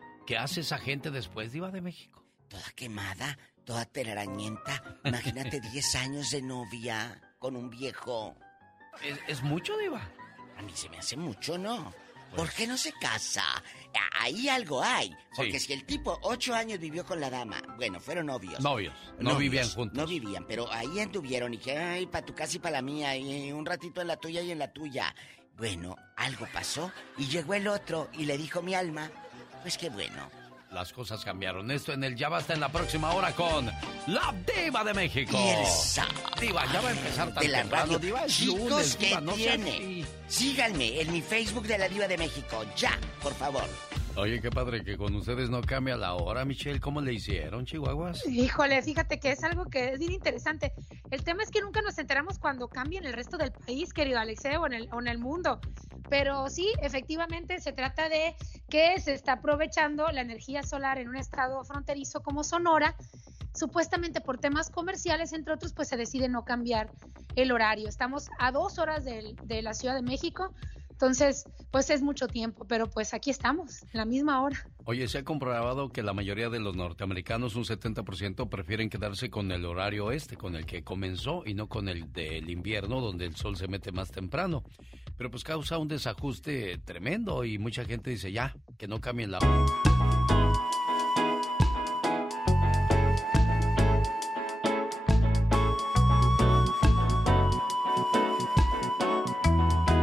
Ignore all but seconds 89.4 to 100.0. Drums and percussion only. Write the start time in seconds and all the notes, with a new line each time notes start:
89.41 closed hi-hat
89.68 closed hi-hat
89.85 kick, cross-stick, closed hi-hat
90.12 closed hi-hat
90.29 closed hi-hat
90.54 closed hi-hat
90.72 closed hi-hat
90.99 closed hi-hat
91.17 closed hi-hat
91.43 closed hi-hat
91.60 kick, cross-stick, closed hi-hat
91.87 closed hi-hat
92.04 closed hi-hat
92.31 closed hi-hat
92.48 closed hi-hat
92.74 closed hi-hat
92.91 closed hi-hat
93.17 closed hi-hat
93.35 kick, cross-stick, closed hi-hat
93.62 closed hi-hat
93.79 closed hi-hat
94.05 closed hi-hat
94.22 closed hi-hat
94.49 closed hi-hat
94.66 closed hi-hat
94.92 closed hi-hat
95.09 kick, cross-stick, closed hi-hat
95.35 closed hi-hat
95.53 closed hi-hat
95.79 closed hi-hat
95.96 closed hi-hat
96.22 closed hi-hat
96.39 closed hi-hat
96.66 closed hi-hat
96.83 kick, cross-stick, closed hi-hat
97.10 closed hi-hat
97.26 closed hi-hat
97.52 closed hi-hat
97.70 closed hi-hat
97.97 closed hi-hat
98.14 closed hi-hat
98.40 closed hi-hat
98.57 kick, cross-stick, closed hi-hat
98.83 closed hi-hat
99.01 closed hi-hat
99.27 closed hi-hat
99.44 closed hi-hat
99.70 closed hi-hat
99.88 closed hi-hat